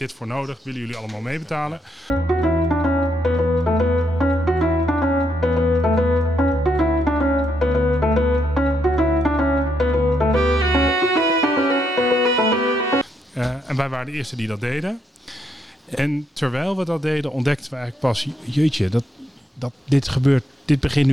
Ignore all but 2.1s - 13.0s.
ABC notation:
X:1
M:4/4
L:1/16
Q:1/4=110
K:Bm
V:1 name="Synth arpeggio sound"
z16 | z16 | z16 | z16 |
B z b B f B B z b B f B B z b B |]
V:2 name="Viola"
z16 | z16 | z16 | z12 G2 F2- |
F2 B2 G2 F4 B2 G2 F2 |]
V:3 name="Felt piano"
z F E2 D C2 z B, B,2 A, B,2 z C | z F E2 D C2 z B, B,2 A, B,2 z C | z F E2 D C2 z B, B,2 A, B,2 z C | z F E2 D C2 z B, B,2 A, B,2 z C |
z F E2 D C2 z B, B,2 A, B,2 z C |]
V:4 name="Detuned saw bass" clef=bass
E,,16- | E,,16 | D,,16- | D,,16 |
z16 |]